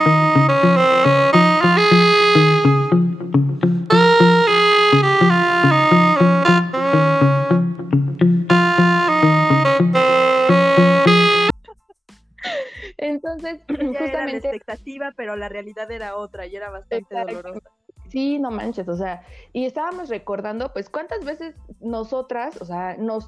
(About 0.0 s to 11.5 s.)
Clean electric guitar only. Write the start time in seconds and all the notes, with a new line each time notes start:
0.06 D#3
0.36 C#3
0.63 F3
1.05 C#3
1.34 F3
1.64 F3
1.92 F3
2.35 D#3
2.65 C#3
2.92 F3
3.34 C#3
3.63 F3
3.92 F3
4.20 F3
4.93 C#3
5.21 F3
5.64 C#3
5.92 F3
6.21 F3
6.48 F3
6.93 D#3
7.21 C#3
7.51 F3
7.93 C#3
8.21 F3
8.51 F3
8.78 F3
9.23 D#3
9.50 C#3
9.80 F3
10.49 F3
10.77 F3
11.06 F3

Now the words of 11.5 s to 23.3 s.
Entonces, justamente. Era la expectativa, pero la realidad era otra y era bastante dolorosa. Sí, no manches, o sea, y estábamos recordando, pues, cuántas veces nosotras, o sea, nos